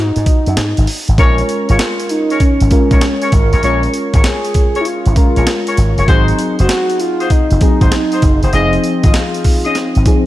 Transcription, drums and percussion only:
0.16 closed hi-hat
0.26 kick, closed hi-hat
0.46 closed hi-hat
0.57 snare, closed hi-hat
0.77 closed hi-hat
0.87 open hi-hat
1.08 closed hi-hat
1.18 kick, closed hi-hat
1.38 closed hi-hat
1.49 closed hi-hat
1.69 closed hi-hat
1.79 snare, closed hi-hat
2.00 closed hi-hat
2.09 closed hi-hat
2.30 closed hi-hat
2.40 kick, closed hi-hat
2.60 closed hi-hat
2.71 kick, closed hi-hat
2.91 kick, closed hi-hat
3.01 snare, closed hi-hat
3.22 closed hi-hat
3.32 kick, closed hi-hat
3.53 closed hi-hat
3.63 closed hi-hat
3.83 closed hi-hat
3.94 closed hi-hat
4.14 kick, closed hi-hat
4.24 snare, closed hi-hat
4.45 closed hi-hat
4.54 kick, closed hi-hat
4.75 closed hi-hat
4.85 closed hi-hat
5.06 closed hi-hat
5.16 kick, closed hi-hat
5.36 closed hi-hat
5.47 snare, closed hi-hat
5.67 closed hi-hat
5.77 closed hi-hat
5.98 closed hi-hat
6.08 kick, closed hi-hat
6.28 closed hi-hat
6.39 closed hi-hat
6.59 closed hi-hat
6.69 snare, closed hi-hat
6.90 closed hi-hat
7.00 closed hi-hat
7.20 closed hi-hat
7.30 kick, closed hi-hat
7.51 closed hi-hat
7.61 kick, closed hi-hat
7.81 kick, closed hi-hat
7.92 snare, closed hi-hat
8.12 closed hi-hat
8.22 kick, closed hi-hat
8.43 closed hi-hat
8.53 closed hi-hat
8.73 closed hi-hat
8.84 closed hi-hat
9.03 kick, closed hi-hat
9.14 snare, closed hi-hat
9.34 closed hi-hat
9.44 kick, open hi-hat
9.65 closed hi-hat
9.75 snare, closed hi-hat
9.95 closed hi-hat
10.06 kick, closed hi-hat

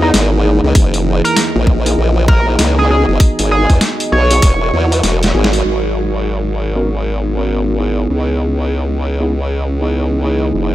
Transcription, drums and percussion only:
0.14 snare, closed hi-hat
0.75 kick, closed hi-hat
0.94 closed hi-hat
1.25 closed hi-hat
1.37 snare, closed hi-hat
1.67 kick
1.86 closed hi-hat
2.28 kick
2.59 snare, closed hi-hat
3.20 kick, closed hi-hat
3.39 closed hi-hat
3.70 kick, closed hi-hat
3.81 snare, closed hi-hat
4.00 closed hi-hat
4.31 closed hi-hat
4.42 kick, closed hi-hat
4.92 closed hi-hat
5.03 snare, closed hi-hat
5.23 snare, closed hi-hat
5.44 snare
5.53 closed hi-hat

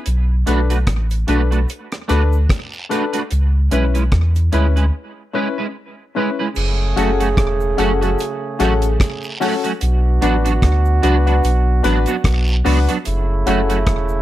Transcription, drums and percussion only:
0.06 closed hi-hat, cabasa
0.47 closed hi-hat, cabasa
0.70 closed hi-hat, cabasa
0.87 kick, cross-stick, closed hi-hat
1.10 closed hi-hat, cabasa
1.28 closed hi-hat
1.52 closed hi-hat
1.69 closed hi-hat, cabasa
1.92 cross-stick, closed hi-hat
2.09 cross-stick, closed hi-hat, cabasa
2.33 cabasa
2.49 kick, cross-stick, closed hi-hat, long guiro
2.73 cabasa
2.91 closed hi-hat, cabasa
3.13 closed hi-hat
3.31 closed hi-hat, cabasa
3.71 closed hi-hat, cabasa
3.95 closed hi-hat, cabasa
4.12 kick, cross-stick, closed hi-hat
4.35 closed hi-hat, cabasa
4.53 closed hi-hat
4.77 closed hi-hat
6.55 crash, cabasa
6.97 closed hi-hat, cabasa
7.21 closed hi-hat, cabasa
7.37 kick, cross-stick, closed hi-hat
7.60 cabasa
7.78 closed hi-hat
8.02 closed hi-hat
8.19 closed hi-hat, cabasa
8.60 cross-stick, closed hi-hat, cabasa
8.82 closed hi-hat, cabasa
9.00 kick, cross-stick, closed hi-hat, long guiro
9.23 cabasa
9.41 open hi-hat, cabasa
9.64 closed hi-hat
9.81 closed hi-hat, cabasa
10.22 closed hi-hat, cabasa
10.46 closed hi-hat, cabasa
10.62 kick, cross-stick, closed hi-hat
10.85 cabasa
11.03 closed hi-hat
11.27 closed hi-hat
11.44 closed hi-hat, cabasa
11.84 cross-stick, closed hi-hat, cabasa
12.06 closed hi-hat, cabasa
12.24 kick, cross-stick, closed hi-hat, long guiro
12.47 cabasa
12.66 open hi-hat, cabasa
12.89 closed hi-hat
13.05 closed hi-hat, cabasa
13.46 closed hi-hat, cabasa
13.70 closed hi-hat, cabasa
13.87 kick, cross-stick, closed hi-hat
14.09 cabasa

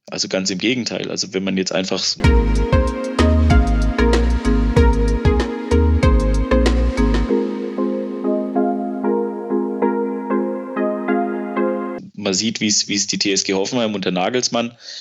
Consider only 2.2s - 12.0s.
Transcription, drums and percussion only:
2.24 kick, closed hi-hat
2.55 closed hi-hat
2.73 kick
2.87 closed hi-hat
3.04 closed hi-hat
3.19 finger snap, snare, closed hi-hat
3.50 kick, closed hi-hat
3.67 closed hi-hat
3.82 closed hi-hat
3.99 cross-stick
4.13 finger snap, snare, closed hi-hat
4.30 closed hi-hat
4.45 closed hi-hat
4.77 kick, closed hi-hat
4.93 closed hi-hat
5.08 closed hi-hat
5.25 kick
5.40 snare, closed hi-hat
5.71 closed hi-hat
6.03 kick, closed hi-hat
6.20 closed hi-hat
6.34 closed hi-hat
6.51 cross-stick
6.66 finger snap, snare, closed hi-hat
6.97 closed hi-hat
7.14 snare

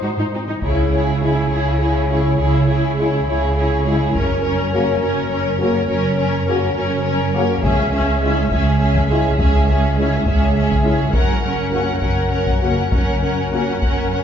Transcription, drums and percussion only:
0.61 taiko
4.15 taiko
7.63 taiko
8.51 taiko
8.95 taiko
9.38 taiko
10.26 taiko
10.70 taiko
11.14 taiko
12.02 taiko
12.47 taiko
12.92 taiko
13.82 taiko

